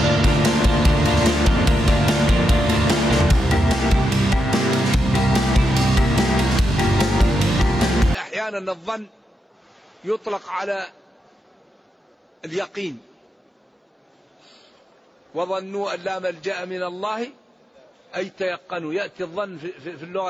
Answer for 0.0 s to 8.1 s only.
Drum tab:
RD |--x-x-x-x-x-x-x-|x-x-x-x-x-x-x---|x-x-x-x-x-x-x-x-|x-x-x-x-x-x-x-x-|
SD |--o-o------oo---|--o-o-------o-o-|----o-------o--o|----o-------o--o|
FT |----------------|---------------o|----------------|----------------|
BD |--o---o-o-----o-|o-o---o-o-------|o-----o---o-----|o-----o---o-----|

RD |x-x-x-x-x-x-x-x-|
SD |----o-------o---|
FT |----------------|
BD |o-----o---o---o-|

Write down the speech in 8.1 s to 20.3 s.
أحيانا الظن يطلق على اليقين. وظنوا أن لا ملجأ من الله أي تيقنوا. يأتي الظن في اللغة